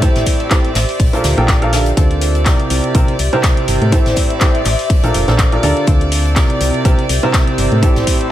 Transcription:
Already playing: G4 C5 D5 E5
0.02 A2 C4 E4 G4 A4 C5, kick, closed hi-hat
0.15 A1, snare, closed hi-hat
0.26 kick, closed hi-hat, open hi-hat
0.40 closed hi-hat
0.50 A2 C4 E4 G4 A4 C5, kick, snare, clap, closed hi-hat
0.64 closed hi-hat
0.75 A1, snare, clap, closed hi-hat, open hi-hat
0.89 open hi-hat
1.00 A#1 F4, kick, closed hi-hat, open hi-hat
1.13 A#2 D4 F4 A4 A#4 C5, closed hi-hat
1.24 D2 D5, snare, closed hi-hat, open hi-hat
1.38 A#1 A#2 D4 F4 A4 A#4 G5, closed hi-hat
1.48 kick, snare, clap, closed hi-hat
1.62 A#2 D4 F4 A4 A#4 F5, closed hi-hat
1.73 D3 D4 F4 A4 A#4 F5, snare, closed hi-hat, open hi-hat
1.86 closed hi-hat
1.97 D2 D3 C4 D4 F4 G4 A4 C5 D5, kick, closed hi-hat
2.11 closed hi-hat
2.21 C5, closed hi-hat, open hi-hat
2.31 E5, closed hi-hat
2.35 closed hi-hat
2.45 C3 C4 E4 G4 A#4 D5, kick, snare, clap, closed hi-hat
2.60 closed hi-hat
2.70 C2, closed hi-hat, open hi-hat
2.84 closed hi-hat
2.94 C2 C3 C4 E4 G4 A#4 C5, kick, closed hi-hat
3.08 closed hi-hat
3.19 C2, closed hi-hat, open hi-hat
3.33 C3 C4 E4 G4 A#4 C5, closed hi-hat
3.43 kick, snare, clap, closed hi-hat
3.57 closed hi-hat
3.68 G1, closed hi-hat, open hi-hat
3.82 A2, closed hi-hat
3.92 A2 C4 E4 G4 A4 C5, kick, closed hi-hat
4.06 A1, snare, closed hi-hat
4.16 kick, closed hi-hat, open hi-hat
4.30 closed hi-hat
4.41 A2 C4 E4 G4 A4 C5, kick, snare, clap, closed hi-hat
4.55 closed hi-hat
4.65 A1, clap, closed hi-hat, open hi-hat
4.79 open hi-hat
4.90 F4, kick, closed hi-hat, open hi-hat
5.04 A#1 A#2 D4 F4 A4 A#4 C5, closed hi-hat
5.14 F1, closed hi-hat, open hi-hat
5.28 A#1 A#2 D4 F4 A4 A#4 C5, snare, closed hi-hat
5.38 kick, snare, clap, closed hi-hat
5.52 A#2 D4 F4 A4 A#4 D5, closed hi-hat
5.63 D2 D3 D4 F4 A4 A#4 D5, closed hi-hat, open hi-hat
5.77 closed hi-hat
5.87 D2 D3 C4 D4 F4 G4 A4 C5, kick, closed hi-hat
5.99 C5, closed hi-hat
6.12 closed hi-hat, open hi-hat
6.22 E5, closed hi-hat
6.26 closed hi-hat
6.36 C3 C4 E4 G4 A#4 D5, kick, snare, clap, closed hi-hat
6.50 closed hi-hat
6.61 C2, closed hi-hat, open hi-hat
6.74 closed hi-hat
6.85 C2 C3 C4 E4 G4 A#4 C5, kick, closed hi-hat
6.99 closed hi-hat
7.09 C2, closed hi-hat, open hi-hat
7.23 C3 C4 E4 G4 A#4 C5, closed hi-hat
7.33 kick, snare, clap, closed hi-hat
7.47 closed hi-hat
7.58 G1, closed hi-hat, open hi-hat
7.72 A2, closed hi-hat
7.83 A2 C4 E4 G4 A4 C5, kick, closed hi-hat
7.96 A1, snare, closed hi-hat
8.07 kick, closed hi-hat, open hi-hat
8.21 closed hi-hat

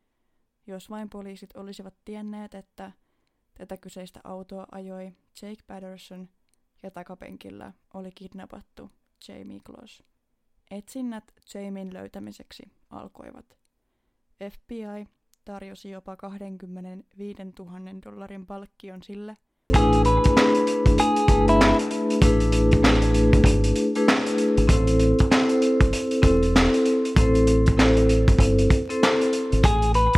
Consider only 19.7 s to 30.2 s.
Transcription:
19.73 A1 A3 D4 E4 G#4 B4, kick, closed hi-hat
19.93 closed hi-hat
20.05 B4, closed hi-hat
20.24 kick, closed hi-hat
20.36 A3 D4 E4 G#4 B4, snare, clap
20.55 closed hi-hat
20.67 closed hi-hat
20.86 G#1, kick, closed hi-hat
20.98 G#4, closed hi-hat
21.16 closed hi-hat
21.28 G1 A3 D4 E4 G#4 B4, kick, closed hi-hat
21.48 E4, closed hi-hat
21.61 snare, clap
21.79 closed hi-hat
21.91 closed hi-hat
22.10 closed hi-hat
22.22 A1 A3 D4 E4 G#4 B4, kick, closed hi-hat
22.40 closed hi-hat
22.52 closed hi-hat
22.71 kick, closed hi-hat
22.82 A3 D4 E4 G#4 B4, snare, clap
23.02 closed hi-hat
23.14 closed hi-hat
23.33 G#1, kick, closed hi-hat
23.44 G#1, kick, closed hi-hat
23.64 closed hi-hat
23.75 closed hi-hat
23.95 A3 D4 E4 G#4 B4, closed hi-hat
24.08 snare, clap
24.26 closed hi-hat
24.38 closed hi-hat
24.57 G#1, closed hi-hat
24.67 A1 C4 E4 A4 C5, kick, closed hi-hat
24.87 closed hi-hat
24.99 closed hi-hat
25.19 kick, closed hi-hat
25.31 C4 E4 A4 C5, snare, clap
25.49 closed hi-hat
25.62 closed hi-hat
25.81 G1, kick, closed hi-hat
25.93 closed hi-hat
26.11 closed hi-hat
26.22 E1 C4 E4 A4 C5, kick, closed hi-hat
26.43 closed hi-hat
26.56 snare, clap
26.74 closed hi-hat
26.86 closed hi-hat
27.05 closed hi-hat
27.16 A1 C4 E4 A4 C5, kick, closed hi-hat
27.35 closed hi-hat
27.47 closed hi-hat
27.66 kick, closed hi-hat
27.77 C4 E4 A4 C5, snare, clap
27.97 closed hi-hat
28.09 closed hi-hat
28.28 G1, kick, closed hi-hat
28.39 G1, kick, closed hi-hat
28.59 closed hi-hat
28.70 kick, closed hi-hat
28.89 C4 E4 A4 C5, closed hi-hat
29.03 snare, clap
29.21 closed hi-hat
29.33 closed hi-hat
29.52 G#1, closed hi-hat
29.64 A1 G#4, kick, closed hi-hat
29.82 closed hi-hat
29.94 B4, closed hi-hat
30.14 closed hi-hat

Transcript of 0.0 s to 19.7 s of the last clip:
Jos vain poliisit olisivat tienneet, että tätä kyseistä autoa ajoi Jake Patterson ja takapenkillä oli kidnappattu Jamie Kloss. Etsinnät Jamien löytämiseksi alkoivat. FBI tarjosi jopa 25 000 dollarin palkkion sille,